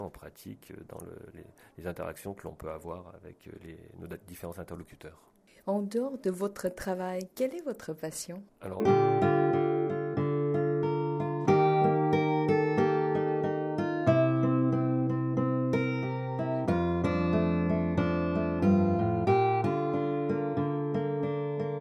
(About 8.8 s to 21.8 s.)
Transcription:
8.85 9.23 A#2 medium
8.85 9.21 D3 soft
8.85 9.20 F4 medium
8.85 9.87 G4 loud
9.22 9.51 D3 medium
9.22 9.87 F4 medium
9.53 10.16 D3 soft
9.90 10.53 F4 soft
10.17 11.47 D3 medium
10.54 11.18 F4 soft
10.83 12.12 A#4 soft
11.20 11.44 F4 soft
11.47 14.04 D#3 medium
11.47 11.84 A#3 medium
11.47 13.14 D#4 soft
11.47 12.77 G4 loud
11.84 12.77 A#3 medium
12.13 12.48 A#4 loud
12.48 13.42 A4 loud
12.77 14.04 A#3 medium
12.77 13.78 G4 medium
13.15 13.42 D#4 soft
13.43 14.04 D#4 soft
13.78 14.07 F4 medium
14.06 16.63 C3 medium
14.06 16.02 E4 medium
14.43 14.72 C4 medium
14.72 15.09 C4 soft
15.09 15.36 C4 soft
15.37 16.63 C4 medium
15.73 16.67 A#4 loud
16.02 16.64 G4 soft
16.39 16.64 E4 soft
16.68 19.24 F2 medium
16.68 17.04 F4 loud
17.04 17.97 F3 medium
17.04 17.96 D4 medium
17.33 17.68 A3 soft
17.69 18.34 A3 soft
17.97 19.24 F3 medium
17.97 18.62 D4 medium
18.35 19.25 A3 soft
18.62 18.98 G2 medium
18.62 19.27 F4 medium
18.99 19.27 A2 medium
19.27 19.64 A#2 medium
19.27 19.63 G4 loud
19.64 20.56 D3 medium
19.64 20.93 F4 medium
19.93 21.22 D4 soft
20.29 20.94 A#3 soft
20.57 21.81 D3 medium
20.94 21.59 A#3 medium
21.23 21.81 D4 soft
21.60 21.81 A#3 soft

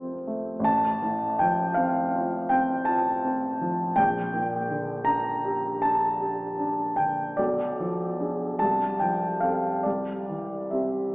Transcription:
0.00 0.63 F2 soft
0.00 0.27 A3 soft
0.00 0.69 C4 soft
0.00 0.69 F4 soft
0.00 0.27 C5 medium
0.27 0.66 A3 soft
0.59 3.90 A1 soft
0.64 1.39 A5 medium
1.02 1.62 A2 soft
1.39 2.00 F3 soft
1.39 1.76 G5 medium
1.74 2.36 C4 soft
1.74 2.49 F5 medium
2.15 2.73 F4 soft
2.49 3.10 C4 soft
2.49 2.87 G5 medium
2.85 3.46 F4 soft
2.85 3.96 A5 medium
3.25 3.83 C4 soft
3.61 3.97 F3 soft
3.96 7.34 A#1 soft
3.96 5.06 G5 medium
4.34 4.92 A#2 soft
4.70 5.29 D3 soft
5.05 5.67 D4 soft
5.05 5.81 A#5 medium
5.45 6.05 G4 soft
5.82 6.43 D4 soft
5.82 6.97 A5 medium
6.20 6.81 G4 soft
6.59 7.22 D4 soft
6.96 7.38 D3 soft
6.96 7.37 G5 medium
7.37 8.56 B1 soft
7.37 8.59 D5 medium
7.80 8.44 F3 soft
8.20 8.56 D4 soft
8.20 8.56 G#4 soft
8.59 9.81 C2 soft
8.59 9.00 A5 medium
9.00 9.67 F3 soft
9.00 9.41 G5 medium
9.41 9.80 C4 soft
9.41 9.81 A4 soft
9.41 9.84 F5 medium
9.83 11.14 C2 soft
9.83 10.71 D5 medium
10.29 11.00 E3 soft
10.71 11.14 C4 soft
10.71 11.14 G4 soft
10.71 11.14 E5 soft

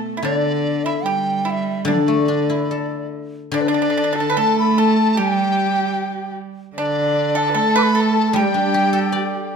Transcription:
0.00 0.25 B2 medium
0.17 0.24 E4 soft
0.23 1.84 D3 medium
0.23 1.02 D3 medium
0.23 0.82 D4 medium
0.23 0.35 C#5 medium
0.35 0.86 D5 medium
0.85 1.05 E4 medium
0.85 1.06 E5 medium
1.04 1.88 G3 medium
1.04 1.43 G4 medium
1.04 1.46 G5 medium
1.45 1.84 E4 medium
1.45 1.51 G5 medium
1.50 1.86 E5 medium
1.85 3.50 D3 medium
1.85 3.12 D3 medium
1.85 3.09 D4 medium
1.85 3.08 D5 medium
2.08 3.75 A3 soft
2.28 3.95 D4 soft
2.50 4.16 E4 soft
2.71 4.37 A4 soft
3.52 5.96 D3 medium
3.52 3.67 D3 medium
3.52 3.66 D4 medium
3.52 3.67 D4 medium
3.52 3.62 D5 medium
3.61 3.70 B4 medium
3.68 4.38 D3 medium
3.68 3.73 D4 medium
3.68 4.17 D4 medium
3.68 4.16 D5 medium
3.74 3.81 D4 medium
3.82 3.89 D4 medium
3.90 3.96 D4 medium
3.98 4.03 D4 medium
4.04 4.11 D4 medium
4.13 4.19 D4 medium
4.13 4.34 A4 medium
4.18 4.27 D4 medium
4.18 4.36 A5 medium
4.30 4.36 B4 medium
4.34 5.20 A3 medium
4.34 4.73 A4 medium
4.34 4.74 A4 medium
4.39 4.57 A5 loud
4.59 4.80 B5 medium
4.77 5.14 A4 medium
4.77 5.15 A4 medium
4.77 5.21 A5 medium
5.17 6.37 G3 medium
5.17 6.33 G4 medium
5.17 6.38 G5 loud
6.76 7.56 D3 medium
6.76 7.51 D4 medium
6.76 7.33 D4 medium
6.76 7.39 D5 medium
7.35 7.53 A4 medium
7.35 7.56 A5 loud
7.50 7.58 B4 medium
7.54 8.36 A3 medium
7.54 7.74 A4 medium
7.54 7.94 A4 medium
7.54 7.79 A5 loud
7.76 7.94 B4 medium
7.76 7.84 D6 loud
7.83 7.97 B5 loud
7.95 8.32 A4 medium
7.95 8.28 A4 medium
7.95 8.02 B5 medium
8.01 8.40 A5 medium
8.28 8.36 A4 medium
8.33 9.55 G3 medium
8.33 9.52 G3 medium
8.33 9.52 G4 medium
8.33 9.49 G4 medium
8.38 9.54 G5 medium
8.54 9.55 D4 soft
8.74 9.55 G4 soft
8.93 9.55 A4 medium
9.12 9.55 D5 soft

